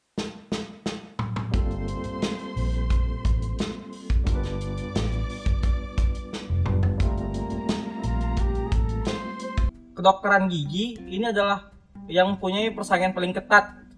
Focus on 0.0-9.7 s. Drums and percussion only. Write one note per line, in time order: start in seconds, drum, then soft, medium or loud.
0.18 snare medium
0.52 snare medium
0.86 snare medium
1.19 mid tom medium
1.36 mid tom medium
1.54 kick medium
1.54 closed hi-hat medium
1.71 closed hi-hat soft
1.88 closed hi-hat medium
2.04 closed hi-hat soft
2.22 snare loud
2.22 closed hi-hat medium
2.39 closed hi-hat soft
2.57 open hi-hat soft
2.74 closed hi-hat soft
2.90 kick medium
2.90 closed hi-hat medium
3.25 kick medium
3.25 closed hi-hat medium
3.42 closed hi-hat soft
3.59 snare medium
3.59 closed hi-hat medium
3.93 open hi-hat medium
4.10 kick medium
4.10 closed hi-hat soft
4.26 kick medium
4.26 closed hi-hat medium
4.43 snare soft
4.43 closed hi-hat soft
4.61 closed hi-hat medium
4.77 closed hi-hat soft
4.95 snare loud
4.95 closed hi-hat medium
5.12 closed hi-hat soft
5.30 open hi-hat medium
5.46 kick medium
5.46 closed hi-hat soft
5.63 kick medium
5.63 closed hi-hat medium
5.98 kick loud
5.98 closed hi-hat medium
6.15 closed hi-hat soft
6.33 snare soft
6.66 mid tom medium
6.83 floor tom medium
7.00 kick medium
7.00 closed hi-hat medium
7.17 closed hi-hat soft
7.34 closed hi-hat medium
7.50 closed hi-hat soft
7.69 snare loud
7.69 closed hi-hat medium
8.03 closed hi-hat medium
8.21 closed hi-hat soft
8.37 kick medium
8.37 closed hi-hat medium
8.55 closed hi-hat soft
8.72 kick medium
8.72 closed hi-hat medium
8.89 closed hi-hat soft
9.05 snare medium
9.05 closed hi-hat medium
9.39 closed hi-hat medium
9.57 kick medium
9.57 closed hi-hat soft